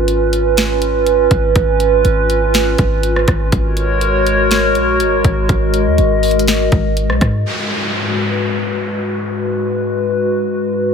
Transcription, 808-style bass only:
0.00 1.27 G#1 loud
1.31 1.55 G#1 loud
1.56 2.03 G#1 loud
2.05 2.76 G#1 loud
2.79 3.26 G#1 loud
3.28 3.52 G#1 loud
3.52 4.77 G#1 loud
4.75 5.01 A#1 loud
5.00 5.23 G#1 loud
5.25 5.48 G#1 loud
5.49 5.88 G#1 loud
5.86 5.98 D#2 loud
5.98 6.69 G#1 loud
6.72 7.11 G#1 loud
7.09 7.21 B1 loud
7.21 7.45 G#2 loud

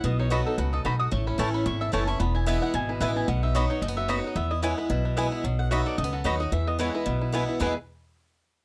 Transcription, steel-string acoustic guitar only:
0.04 0.56 B2 medium
0.30 0.57 F#3 medium
0.30 0.57 B3 medium
0.30 0.57 D#4 medium
0.30 0.57 F#4 medium
0.58 0.84 C#3 medium
0.85 1.11 G#2 medium
1.11 1.63 A2 medium
1.38 1.64 E3 medium
1.38 1.65 A3 medium
1.38 1.65 C#4 medium
1.38 1.65 E4 medium
1.66 2.18 E2 loud
1.92 2.07 E3 medium
1.92 2.07 A3 medium
1.92 2.08 C#4 medium
1.92 2.06 E4 medium
2.07 2.20 C#4 soft
2.07 2.19 E4 medium
2.20 2.72 E2 loud
2.46 2.73 E3 medium
2.46 2.73 G#3 medium
2.46 2.73 B3 loud
2.46 2.74 E4 medium
2.74 3.26 B2 loud
3.00 3.27 E3 medium
3.00 3.27 G#3 loud
3.00 3.27 B3 medium
3.00 3.28 E4 loud
3.28 3.80 B2 medium
3.55 3.81 F#3 loud
3.55 3.81 B3 medium
3.55 3.81 D#4 loud
3.55 3.82 F#4 loud
3.82 4.34 F#2 loud
4.08 4.35 F#3 medium
4.08 4.35 B3 medium
4.08 4.35 D#4 loud
4.08 4.36 F#4 medium
4.36 4.87 E2 medium
4.63 4.89 E3 medium
4.63 4.89 G#3 loud
4.63 4.89 B3 loud
4.63 4.90 E4 loud
4.90 5.42 B2 loud
5.17 5.43 E3 medium
5.17 5.43 G#3 loud
5.17 5.44 B3 loud
5.17 5.44 E4 loud
5.45 5.96 B2 medium
5.71 5.97 F#3 medium
5.71 5.97 B3 medium
5.71 5.98 D#4 medium
5.71 5.98 F#4 medium
5.98 6.50 F#2 medium
6.24 6.39 F#3 medium
6.24 6.40 B3 medium
6.24 6.40 D#4 medium
6.24 6.39 F#4 medium
6.40 6.53 D#4 medium
6.40 6.52 F#4 medium
6.52 7.04 E2 medium
6.79 7.05 E3 medium
6.79 7.05 G#3 medium
6.79 7.05 B3 medium
6.79 7.06 E4 medium
7.06 7.58 B2 medium
7.32 7.59 E3 medium
7.32 7.59 G#3 medium
7.32 7.59 B3 medium
7.32 7.60 E4 medium
7.60 7.72 E2 medium
7.60 7.72 B2 medium
7.60 7.72 E3 medium
7.60 7.73 G#3 loud
7.60 7.73 B3 medium
7.60 7.73 E4 medium

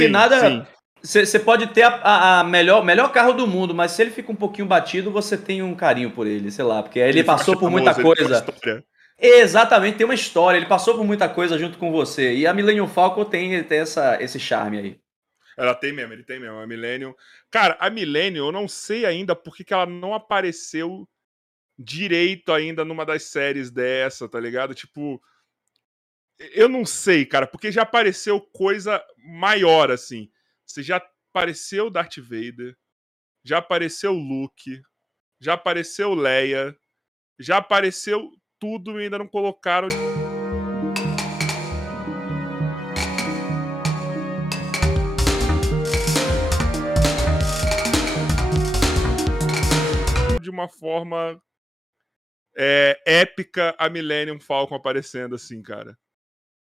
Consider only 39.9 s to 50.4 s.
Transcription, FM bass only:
44.82 44.91 D#2 loud
45.18 45.30 A#1 medium
45.41 45.46 A#1 medium
45.49 45.57 D#2 loud
46.52 46.57 D#2 medium
46.60 46.69 D#2 loud
46.96 47.08 A#1 medium
47.18 47.24 A#1 medium
47.27 47.35 D#2 loud
48.29 48.35 D#2 medium
48.38 48.46 B1 loud
48.74 48.85 F#1 medium
48.96 49.01 F#1 medium
49.05 49.13 B1 loud
50.07 50.12 B1 medium
50.16 50.24 B1 loud

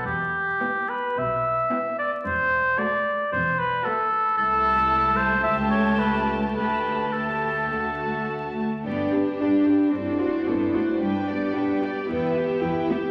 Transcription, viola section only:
0.61 1.03 B3 soft
1.72 2.11 B3 soft
2.79 3.18 A3 soft
3.85 4.24 A3 soft
4.38 5.40 A3 soft
5.44 6.53 A3 medium
6.55 7.11 A3 soft
7.12 7.69 A3 soft
7.71 8.63 A3 soft
8.85 9.11 D4 soft
9.12 9.40 G4 soft
9.40 9.67 D4 soft
9.66 9.94 G4 soft
9.94 10.19 D4 soft
10.21 10.48 F#4 soft
10.47 10.75 D4 soft
10.74 11.02 F#4 soft
11.01 11.27 D4 soft
11.29 11.56 G4 soft
11.55 11.82 D4 soft
11.82 12.09 G4 soft
12.09 12.34 E4 soft
12.35 12.62 G4 soft
12.63 12.89 E4 soft
12.89 13.10 G4 soft

